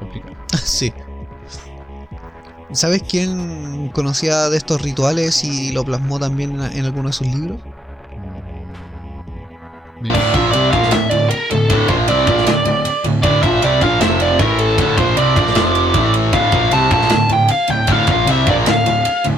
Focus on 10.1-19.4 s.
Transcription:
<<
  \new Staff \with { instrumentName = "Lead electric guitar" } { \time 4/4 \key d \minor \tempo 4 = 155 d''8 e''8 d''8 f''8 e''8 d''8 bes'8 a'8~ | a'8 c''8 d''2~ d''8 r8 | d''8 e''8 d''8 f''8 e''8 d''8 bes'8 a'8~ | a'8 c''8 d''2~ d''8 r8 |
f''4 a''8 a''4 g''8 f''8 g''8 | f''8 f''8 e''8 d''8 f''4. r8 | }
  \new Staff \with { instrumentName = "Overdriven electric guitar" } { \clef bass \time 4/4 \key d \minor <d, a, d>8 <bes, f bes>8 <c g c'>8 <bes, f bes>8 <d, a,>8 <d, a,>8 r8 <d, a,>8 | <d, a, d>8 <bes, f bes>8 <c g c'>8 <bes, f bes>8 <d, a,>8 <d, a,>8 r8 <d, a,>8 | <d, a, d>8 <bes, f bes>8 <c g c'>8 <bes, f bes>8 <f, c f>4 <a, e a>4 | <d, a, d>8 <bes, f bes>8 <c g c'>8 <bes, f bes>8 <f, c f>4 <a, e a>4 |
<d, a, d>8 <bes, f bes>8 <c g c'>8 <bes, f bes>8 <d, a,>8 <d, a,>8 r8 <d, a,>8 | <d, a, d>8 <bes, f bes>8 <c g c'>8 <bes, f bes>8 <d, a,>8 <d, a,>8 r8 <d, a,>8 | }
  \new Staff \with { instrumentName = "Overdriven electric guitar" } { \clef bass \time 4/4 \key d \minor <d, a, d>8 <bes, f bes>8 <c g c'>8 <bes, f bes>8 <d, a,>8 <d, a,>8 r8 <d, a,>8 | <d, a, d>8 <bes, f bes>8 <c g c'>8 <bes, f bes>8 <d, a,>8 <d, a,>8 r8 <d, a,>8 | <d, a, d>8 <bes, f bes>8 <c g c'>8 <bes, f bes>8 <f, c f>4 <a, e a>4 | <d, a, d>8 <bes, f bes>8 <c g c'>8 <bes, f bes>8 <f, c f>4 <a, e a>4 |
<d, a, d>8 <bes, f bes>8 <c g c'>8 <bes, f bes>8 <d, a,>8 <d, a,>8 r8 <d, a,>8 | <d, a, d>8 <bes, f bes>8 <c g c'>8 <bes, f bes>8 <d, a,>8 <d, a,>8 r8 <d, a,>8 | }
  \new Staff \with { instrumentName = "Picked electric bass" } { \clef bass \time 4/4 \key d \minor d,,8 bes,,8 c,8 bes,,8 d,,8 d,,8 r8 d,,8 | d,,8 bes,,8 c,8 bes,,8 d,,8 d,,8 r8 d,,8 | d,,8 bes,,8 c,8 bes,,8 f,,4 a,,4 | d,,8 bes,,8 c,8 bes,,8 f,,4 a,,4 |
d,,8 bes,,8 c,8 bes,,8 d,,8 d,,8 r8 d,,8 | d,,8 bes,,8 c,8 bes,,8 d,,8 d,,8 r8 d,,8 | }
  \new DrumStaff \with { instrumentName = "Drums" } \drummode { \time 4/4 <cymc bd>8 <bd cymr>8 cymr8 <bd cymr>16 sn16 <cymr sn>8 cymr8 cymr8 cymr8 | <bd cymr>8 <bd cymr>8 cymr8 <bd cymr>16 sn16 <cymr sn>8 cymr8 cymr8 cymr8 | <bd cymr>8 <bd cymr>8 cymr8 <bd cymr>8 <cymr sn>8 cymr8 <bd cymr>8 cymr8 | <bd cymr>8 <bd cymr>8 cymr8 <bd cymr>16 sn16 <cymr sn>8 cymr8 <bd cymr>8 cymr8 |
<bd cymr>8 <bd cymr>8 cymr8 <bd cymr>16 sn16 <cymr sn>8 cymr8 cymr8 cymr8 | <bd cymr>8 <bd cymr>8 cymr8 <bd cymr>8 <cymr sn>8 cymr8 cymr8 cymr8 | }
>>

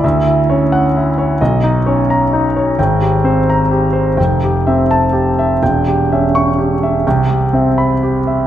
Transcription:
<<
  \new Staff \with { instrumentName = "Grand piano" } { \time 6/8 \key e \dorian \tempo 4. = 42 << { r8. fis''8 r4 ais''8 r16 | r8. ais''8 r4 a''8 r16 | r8. cis'''8 r4 b''8 r16 | } \\ { e''16 e'16 cis''8 e'16 cis''16 dis''16 dis'16 cis''8 dis'16 cis''16 | g''16 g'16 bis'8 g'16 bis'16 g''16 g'16 e''8 g'16 e''16 | g''16 g'16 e''8 g'16 e''16 g''16 g'16 e''8 g'16 e''16 | } >> }
  \new Staff \with { instrumentName = "Grand piano" } { \clef bass \time 6/8 \key e \dorian d,8 cis'8 r8 b,,8 cis'8 r8 | gis,,8 bis8 r8 f,,8 c'8 r8 | e,,8 cis'8 r8 c,8 c'8 r8 | }
>>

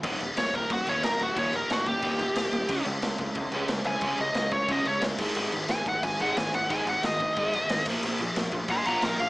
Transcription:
<<
  \new Staff \with { instrumentName = "Lead electric guitar" } { \time 4/4 \key aes \major \tempo 4 = 180 r4 des''8 bes'8 ges'8 des''8 bes'8 ges'8 | des''8 bes'8 ges'8 g'2~ g'8~ | g'8 r2. aes''8~ | aes''8 ees''8 ees''8 des''8 ees''8 des''8 r4 |
r4 aes''8 ges''8 aes''8 ges''8 aes''8 ges''8 | aes''8 ges''8 ees''2~ ees''8 r8 | r2 <aes'' c'''>8 <ges'' bes''>8 <bes' g''>8 f''8 | }
  \new Staff \with { instrumentName = "Overdriven electric guitar" } { \clef bass \time 4/4 \key aes \major <ees, bes, ees>8 <ees, bes,>8 <ees, bes,>8 <ees, bes,>8 <ees, bes,>8 <ees, bes, ees>8 <ees, bes,>8 <ees, bes,>8 | <ees, bes, ees>8 <ees, bes,>8 <ees, bes,>8 <ees, bes,>8 <ees, bes, ees>8 <ees, bes,>8 <ees, bes,>8 <ees, bes,>8 | <des aes des'>8 <des aes>8 <des aes>8 <des aes>8 <des aes>8 <des aes des'>8 <des aes>8 <des aes>8 | <des aes des'>8 <des aes>8 <des aes>8 <des aes>8 <des aes des'>8 <des aes>8 <des aes>8 <aes, ees aes>8 |
<aes, ees aes>8 <aes, ees>8 <aes, ees>8 <aes, ees>8 <aes, ees>8 <aes, ees aes>8 <aes, ees>8 <aes, ees>8 | <aes, ees aes>8 <aes, ees>8 <aes, ees>8 <aes, ees>8 <aes, ees aes>8 <aes, ees>8 <aes, ees>8 <bes, f bes>8 | <bes, f bes>8 <bes, f>8 <bes, f>8 <bes, f>8 <bes, f>8 <bes, f bes>8 <bes, f>8 <bes, f>8 | }
  \new Staff \with { instrumentName = "Picked electric bass" } { \clef bass \time 4/4 \key aes \major ees,,8 ees,,8 ees,,8 ees,,8 ees,,8 ees,,8 ees,,8 ees,,8 | ees,,8 ees,,8 ees,,4 ees,,8 ees,,8 ees,,8 ees,,8 | des,8 des,8 des,8 des,8 des,8 des,8 des,8 des,8 | des,8 des,8 des,4 des,8 des,8 des,8 aes,,8 |
aes,,8 aes,,8 aes,,8 aes,,8 aes,,8 aes,,8 aes,,8 aes,,8 | aes,,8 aes,,8 aes,,4 aes,,8 aes,,8 aes,,8 bes,,8 | bes,,8 bes,,8 bes,,8 bes,,8 bes,,8 bes,,8 bes,,8 bes,,8 | }
  \new DrumStaff \with { instrumentName = "Drums" } \drummode { \time 4/4 <cymc bd>8 cymc8 <cymc sn>8 <cymc bd>8 <cymc bd>8 cymc8 <cymc sn>8 cymc8 | <cymc bd>8 cymc8 <cymc sn>8 <cymc bd>8 <cymc bd>8 cymc8 <cymc sn>8 cymc8 | <cymc bd>8 cymc8 <cymc sn>8 <cymc bd>8 <cymc bd>8 cymc8 <cymc sn>8 cymc8 | <cymc bd>8 cymc8 <cymc sn>8 <cymc bd>8 <cymc bd>8 cymc8 <cymc sn>8 <cymc bd>8 |
cymc8 cymc8 <cymc sn>8 <cymc bd>8 <cymc bd>8 cymc8 <cymc sn>8 cymc8 | <cymc bd>8 cymc8 <cymc sn>8 <cymc bd>8 <cymc bd>8 cymc8 <cymc sn>8 <cymc bd>8 | cymc8 cymc8 <cymc sn>8 <cymc bd>8 <cymc bd>8 cymc8 <cymc sn>8 cymc8 | }
>>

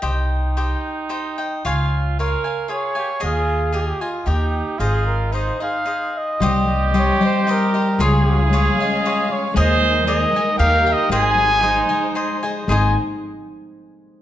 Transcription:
<<
  \new Staff \with { instrumentName = "Cavaquinho" } { \time 3/4 \key aes \major \tempo 4 = 114 <g' c'' ees'' g''>4 <g' c'' ees'' g''>4 <g' c'' ees'' g''>8 <c'' ees'' g''>8 | <f' des'' f'' aes''>4 <f' des'' f'' aes''>8 <des'' f'' aes''>8 <f' des'' f'' aes''>8 <des'' f'' aes''>8 | <aes' bes' ees'' aes''>4 <aes' bes' ees'' aes''>8 <bes' ees'' aes''>8 <g' bes' ees'' g''>4 | <ees' aes' c'' ees''>4 <ees' aes' c'' ees''>8 <aes' c'' ees''>8 <ees' aes' c'' ees''>4 |
<ees' g' c'' ees''>4 <ees' g' c'' ees''>8 <g' c'' ees''>8 <ees' g' c'' ees''>8 <g' c'' ees''>8 | <f' aes' des'' f''>4 <f' aes' des'' f''>8 <aes' des'' f''>8 <f' aes' des'' f''>4 | <aes' bes' ees'' aes''>4 <aes' bes' ees'' aes''>8 <bes' ees'' aes''>8 <g' bes' ees'' g''>8 <bes' ees'' g''>8 | <aes' c'' ees'' aes''>4 <aes' c'' ees'' aes''>8 <c'' ees'' aes''>8 <aes' c'' ees'' aes''>8 <c'' ees'' aes''>8 |
<aes' c'' ees'' aes''>8 r2 r8 | }
  \new Staff \with { instrumentName = "Trumpet" } { \time 3/4 \key aes \major r2. | r2 des''4 | aes'4 g'32 aes'32 g'16 f'8 g'4 | aes'8 bes'8 c''8 f''4 ees''8~ |
ees''4 des''8 c''8 bes'4 | aes'4 r8 ees''4 des''8 | ees''4 ees''4 \tuplet 3/2 { f''4 ees''8 } | aes''2 r4 |
aes''8 r2 r8 | }
  \new Staff \with { instrumentName = "Violin section" } { \time 3/4 \key aes \major << { r2. | r2. | r2. | r2. |
<c' ees''>2. | <des' f''>2. | <ees' bes'>2. | <aes c''>2. |
<aes ees' c''>8 r2 r8 | } \\ { r2. | r2. | r2. | r2. |
g'2. | aes'2. | aes'2 g'4 | r2. |
r2. | } >> }
  \new Staff \with { instrumentName = "Trumpet" } { \time 3/4 \key aes \major ees'2. | f'4 bes'4 aes'8 g'8 | f'4. r8 ees'4 | f'4 ees'8 ees'4 r8 |
g'2. | aes'2. | c''4. r8 bes'4 | aes'4 ees'4. r8 |
ees'8 r2 r8 | }
  \new Staff \with { instrumentName = "Harp" } { \clef bass \time 3/4 \key aes \major r2. | r2. | r2. | r2. |
g8 g8 g8 g8 g''8 g'8 | aes8 aes8 aes8 aes8 aes''8 aes'8 | aes8 aes8 aes8 aes8 g''8 g'8 | aes8 aes8 aes8 aes8 aes''8 aes'8 |
<aes c' ees' aes'>8 r2 r8 | }
  \new Staff \with { instrumentName = "Upright bass" } { \clef bass \time 3/4 \key aes \major c,2 r4 | des,2 r4 | ees,2 ees,4 | aes,,2 r4 |
c,2 r4 | des,2 r4 | ees,2 ees,4 | aes,,2 r4 |
aes,,8 r2 r8 | }
>>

